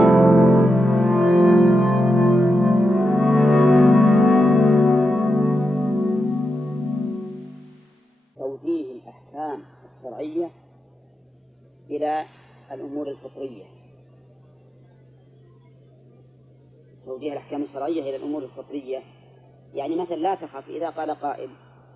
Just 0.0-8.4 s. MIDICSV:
0, 0, Header, 1, 3, 480
1, 0, Start_track
1, 0, Key_signature, 1, "major"
1, 0, Tempo, 500000
1, 8019, End_track
2, 0, Start_track
2, 0, Title_t, "Tine electric piano"
2, 0, Program_c, 0, 4
2, 0, Control_c, 0, 64, 127
2, 0, Note_on_c, 0, 53, 83
2, 0, Note_on_c, 0, 60, 79
2, 0, Note_on_c, 0, 64, 80
2, 0, Note_on_c, 0, 67, 76
2, 0, Note_on_c, 0, 69, 96
2, 463, Note_off_c, 0, 53, 0
2, 467, Note_off_c, 0, 60, 0
2, 470, Note_off_c, 0, 64, 0
2, 473, Note_off_c, 0, 67, 0
2, 477, Note_off_c, 0, 69, 0
2, 623, Control_c, 0, 64, 0
2, 8019, End_track
3, 0, Start_track
3, 0, Title_t, "Analog synth pad"
3, 0, Program_c, 1, 89
3, 0, Note_on_c, 1, 48, 75
3, 0, Note_on_c, 1, 53, 70
3, 0, Note_on_c, 1, 55, 68
3, 0, Note_on_c, 1, 57, 72
3, 0, Note_on_c, 1, 64, 86
3, 591, Note_off_c, 1, 64, 0
3, 612, Note_on_c, 1, 65, 85
3, 2612, Note_off_c, 1, 53, 0
3, 2613, Note_off_c, 1, 48, 0
3, 2613, Note_off_c, 1, 55, 0
3, 2613, Note_off_c, 1, 57, 0
3, 2631, Note_off_c, 1, 65, 0
3, 2652, Note_on_c, 1, 50, 78
3, 2652, Note_on_c, 1, 55, 66
3, 2652, Note_on_c, 1, 57, 68
3, 2652, Note_on_c, 1, 59, 71
3, 2652, Note_on_c, 1, 66, 85
3, 6747, Note_off_c, 1, 50, 0
3, 6747, Note_off_c, 1, 59, 0
3, 6747, Note_off_c, 1, 66, 0
3, 6748, Note_off_c, 1, 55, 0
3, 6748, Note_off_c, 1, 57, 0
3, 8019, End_track
0, 0, End_of_file